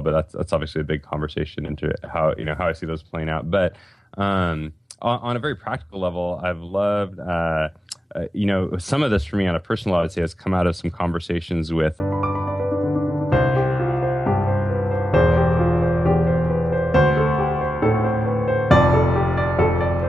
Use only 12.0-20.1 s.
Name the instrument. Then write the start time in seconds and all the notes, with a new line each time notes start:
grand piano
Already playing: G2 D3 D4 D5
12.00 B4
12.12 B5
12.23 D6
12.35 B5
12.47 D5
12.60 B4
12.71 D4
12.83 D3
12.95 D4
13.08 D3
13.21 D4
13.32 C2 C5
13.56 G4
13.80 F4
14.03 C5
14.26 G2 G4
14.47 C5
14.70 B4
14.91 C5
15.13 E1 E2 C5
15.37 G4
15.59 F4
15.82 C5
16.05 E2 G4
16.27 C5
16.50 B4
16.72 C5
16.94 D2 C5
17.17 A4
17.38 G4
17.61 C5
17.82 A2 A4
18.04 C5
18.26 B4
18.48 C5
18.70 F1 F2 D5
18.93 A4
19.16 G4
19.37 D5
19.59 F2 A4
19.81 D5
20.03 C5